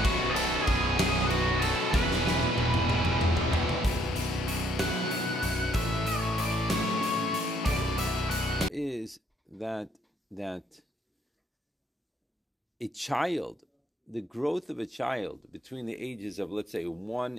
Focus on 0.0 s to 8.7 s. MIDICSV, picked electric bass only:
0, 0, Header, 1, 2, 480
1, 0, Start_track
1, 0, Tempo, 635593
1, 25, Time_signature, 6, 3, 24, 8
1, 6557, End_track
2, 0, Start_track
2, 0, Title_t, "Picked electric bass"
2, 0, Program_c, 0, 34
2, 35, Note_on_c, 0, 23, 105
2, 428, Note_off_c, 0, 23, 0
2, 511, Note_on_c, 0, 23, 91
2, 1302, Note_off_c, 0, 23, 0
2, 1459, Note_on_c, 0, 28, 107
2, 1857, Note_off_c, 0, 28, 0
2, 1943, Note_on_c, 0, 28, 89
2, 2738, Note_off_c, 0, 28, 0
2, 2899, Note_on_c, 0, 23, 81
2, 3697, Note_off_c, 0, 23, 0
2, 4101, Note_on_c, 0, 23, 77
2, 4300, Note_off_c, 0, 23, 0
2, 4338, Note_on_c, 0, 33, 87
2, 5139, Note_off_c, 0, 33, 0
2, 5786, Note_on_c, 0, 23, 90
2, 6557, Note_off_c, 0, 23, 0
2, 6557, End_track
0, 0, End_of_file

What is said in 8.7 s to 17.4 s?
is that that a child, the growth of a child between the ages of let's say one